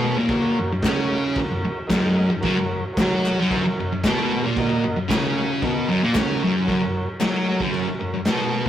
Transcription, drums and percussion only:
0.29 kick loud
0.29 crash medium
0.82 kick loud
0.82 snare loud
0.82 clap loud
0.82 crash medium
1.36 kick loud
1.36 crash medium
1.89 kick loud
1.89 snare loud
1.89 clap loud
1.89 crash medium
2.42 kick loud
2.42 crash medium
2.97 kick loud
2.97 snare loud
2.97 clap loud
2.97 crash medium
3.26 clap medium
3.51 kick loud
3.51 crash medium
4.03 kick loud
4.03 snare loud
4.03 clap loud
4.03 crash medium
4.57 kick loud
4.57 crash medium
5.09 kick loud
5.09 snare loud
5.09 clap loud
5.09 crash medium
5.62 kick loud
5.62 crash medium
6.15 kick loud
6.15 snare loud
6.15 clap loud
6.15 crash medium
6.68 kick loud
6.68 crash medium
7.20 snare loud
7.20 clap loud
7.20 crash medium
7.60 kick loud
7.74 crash medium
8.25 snare loud
8.25 clap loud
8.25 crash medium

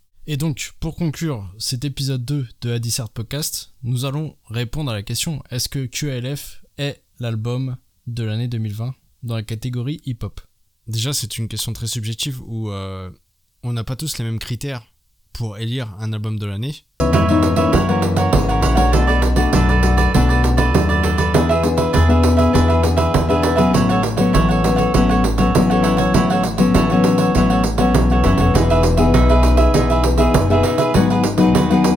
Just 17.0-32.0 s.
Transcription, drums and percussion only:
17.13 pandeiro medium
17.28 pandeiro soft
17.43 pandeiro medium
17.56 pandeiro medium
17.73 pandeiro medium
17.89 pandeiro soft
18.02 pandeiro medium
18.16 pandeiro medium
18.33 pandeiro medium
18.49 pandeiro soft
18.62 pandeiro medium
18.77 pandeiro medium
18.93 pandeiro medium
19.09 pandeiro soft
19.22 pandeiro medium
19.36 pandeiro medium
19.53 pandeiro medium
19.69 pandeiro soft
19.83 pandeiro medium
19.98 pandeiro medium
20.14 pandeiro medium
20.30 pandeiro soft
20.44 pandeiro medium
20.58 pandeiro medium
20.74 pandeiro medium
20.90 pandeiro soft
21.03 pandeiro medium
21.18 pandeiro medium
21.34 pandeiro medium
21.51 pandeiro soft
21.63 pandeiro medium
21.78 pandeiro medium
21.94 pandeiro medium
22.10 pandeiro soft
22.23 pandeiro medium
22.39 pandeiro soft
22.55 pandeiro medium
22.70 pandeiro soft
22.83 pandeiro medium
22.97 pandeiro medium
23.14 pandeiro medium
23.30 pandeiro soft
23.43 pandeiro medium
23.58 pandeiro medium
23.74 pandeiro medium
23.90 pandeiro soft
24.03 pandeiro medium
24.17 pandeiro medium
24.35 pandeiro medium
24.51 pandeiro soft
24.64 pandeiro medium
24.78 pandeiro medium
24.94 pandeiro medium
25.11 pandeiro soft
25.24 pandeiro medium
25.38 pandeiro medium
25.55 pandeiro medium
25.71 pandeiro soft
25.84 pandeiro medium
25.98 pandeiro medium
26.14 pandeiro medium
26.30 pandeiro soft
26.43 pandeiro medium
26.58 pandeiro medium
26.74 pandeiro medium
26.90 pandeiro soft
27.04 pandeiro medium
27.18 pandeiro medium
27.35 pandeiro medium
27.50 pandeiro soft
27.64 pandeiro medium
27.78 pandeiro medium
27.94 pandeiro medium
28.10 pandeiro soft
28.24 pandeiro medium
28.37 pandeiro soft
28.55 pandeiro medium
28.70 pandeiro soft
28.83 pandeiro medium
28.97 pandeiro medium
29.14 pandeiro medium
29.29 pandeiro soft
29.43 pandeiro medium
29.57 pandeiro medium
29.74 pandeiro medium
29.90 pandeiro soft
30.04 pandeiro medium
30.18 pandeiro medium
30.34 pandeiro loud
30.50 pandeiro soft
30.63 pandeiro medium
30.78 pandeiro medium
30.94 pandeiro medium
31.10 pandeiro soft
31.24 pandeiro medium
31.38 pandeiro medium
31.55 pandeiro medium
31.71 pandeiro soft
31.84 pandeiro medium

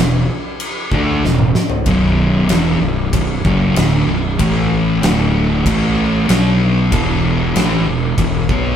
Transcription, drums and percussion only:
0.60 crash medium
0.92 kick loud
1.25 snare medium
1.38 mid tom medium
1.55 snare medium
1.70 floor tom medium
1.86 kick loud
1.86 crash medium
2.49 snare loud
2.49 crash medium
3.13 kick loud
3.13 crash medium
3.45 kick loud
3.76 snare loud
3.76 crash medium
4.39 kick loud
4.39 crash medium
5.03 snare loud
5.03 crash medium
5.66 kick loud
5.66 crash medium
6.29 snare loud
6.29 crash medium
6.92 kick loud
6.92 crash medium
7.56 snare loud
7.56 crash medium
8.18 kick loud
8.18 crash medium
8.49 kick loud

